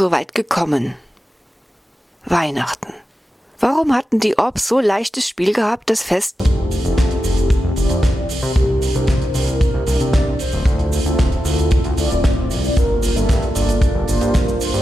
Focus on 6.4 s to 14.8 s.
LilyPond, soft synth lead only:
\new Staff \with { instrumentName = "Soft synth lead" } { \time 4/4 \key g \dorian \tempo 4 = 114 a'8 r2. r8 | g'8. c''8. bes'8 bes'4 d''8 c''8~ | c''8 r2. r8 | bes'8. e''8. d''8 d''4 bes'8 r8 | }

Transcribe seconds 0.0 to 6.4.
so weit gekommen? Weihnachten. Warum hatten die Orbs so leichtes Spiel gehabt, das Fest